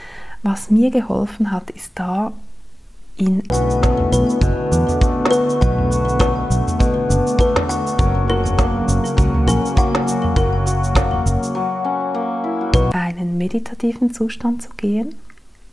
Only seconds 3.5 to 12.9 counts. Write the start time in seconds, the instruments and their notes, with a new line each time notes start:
Already playing: fingered electric bass B1, hammered dulcimer B2 A3 C#4 E4 B4, analog synth pad D3 A3 B3
3.52 hammered dulcimer F#4, kalimba F#5, shaker
3.70 shaker
3.82 hammered dulcimer A3, kick, snare, shaker
4.00 mid tom
4.12 fingered electric bass B1, kalimba B4, shaker
4.30 shaker
4.41 fingered electric bass F#1, hammered dulcimer B2, kick, shaker
4.71 fingered electric bass E2, hammered dulcimer D4, shaker
4.89 mid tom, shaker
5.01 hammered dulcimer A3, kick, shaker
5.25 snare
5.31 hammered dulcimer F#4, kalimba B4, shaker
5.50 shaker
5.61 fingered electric bass B1, hammered dulcimer B2 B4, kalimba F#5, kick, shaker
5.78 mid tom
5.90 hammered dulcimer F#4, shaker
6.09 shaker
6.20 hammered dulcimer A3, kalimba B4, kick, snare, shaker
6.50 fingered electric bass B1, shaker
6.68 mid tom, shaker
6.79 hammered dulcimer B2, kick, shaker
7.09 fingered electric bass F#1, hammered dulcimer D4, shaker
7.27 shaker
7.39 hammered dulcimer A3, kalimba B4, kick, shaker
7.56 snare, mid tom
7.68 hammered dulcimer F#4, kalimba F#5, shaker
7.87 shaker
7.98 fingered electric bass F#1, analog synth pad C#3 F#3 A#3, hammered dulcimer F#3 A#4, kick, shaker
8.28 hammered dulcimer F#4, kalimba A#4
8.45 mid tom, shaker
8.58 hammered dulcimer A#3, kick, snare, shaker
8.88 fingered electric bass F#1, shaker
9.05 shaker
9.17 fingered electric bass C#2, hammered dulcimer F#3, kick, shaker
9.34 mid tom
9.47 fingered electric bass A#1, hammered dulcimer C#4, kalimba A#4, shaker
9.66 shaker
9.76 hammered dulcimer A#3, kalimba F#5, kick, shaker
9.95 snare
10.06 hammered dulcimer F#4, shaker
10.24 mid tom
10.36 fingered electric bass F#1, hammered dulcimer F#3 A#4, kalimba A#4, kick, shaker
10.66 hammered dulcimer F#4, shaker
10.84 shaker
10.95 hammered dulcimer A#3, kick, snare, shaker
11.13 mid tom
11.26 fingered electric bass F#1, shaker
11.43 shaker
11.55 hammered dulcimer F#3
11.85 hammered dulcimer C#4
12.14 hammered dulcimer A#3
12.44 hammered dulcimer E4
12.61 hammered dulcimer F#4
12.74 fingered electric bass B1, hammered dulcimer B2 F#4, analog synth pad D3 B3 C#5, kalimba B4, kick, shaker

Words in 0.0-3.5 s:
Was mir geholfen hat, ist da in